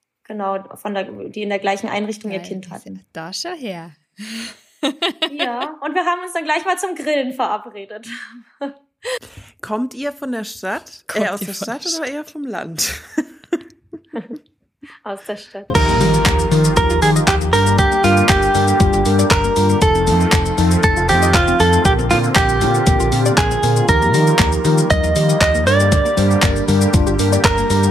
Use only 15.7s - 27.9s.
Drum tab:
CC |x---------------|----------------|----------------|----------------|
HH |x-o-x-o-x-o-x-o-|x-o-x-o-x-o-x-o-|x-o-x-o-x-o-x-o-|x-o-x-o-x-o-x-o-|
SH |xxxxxxxxxxxxxxxx|xxxxxxxxxxxxxxxx|xxxxxxxxxxxxxxxx|xxxxxxxxxxxxxxxx|
CP |----x-------x---|----x-------x---|----x-------x---|----x-------x---|
BD |o---o---o---o---|o---o---o---o---|o---o---o---o---|o---o---o---o---|

CC |----------------|----------------|
HH |x-o-x-o-x-o-x-o-|x-o-x-o-x-o-x-o-|
SH |xxxxxxxxxxxxxxxx|xxxxxxxxxxxxxxxx|
CP |----x-------x---|----x-------x---|
BD |o---o---o---o---|o---o---o---o---|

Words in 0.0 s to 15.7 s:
Genau, von der, die in der gleichen Einrichtung ihr Kind hatten. Da schau her. Ja, und wir haben uns dann gleich mal zum Grillen verabredet. Kommt ihr von der Stadt? Kommt äh, aus der Stadt, Stadt oder eher vom Land? aus der Stadt.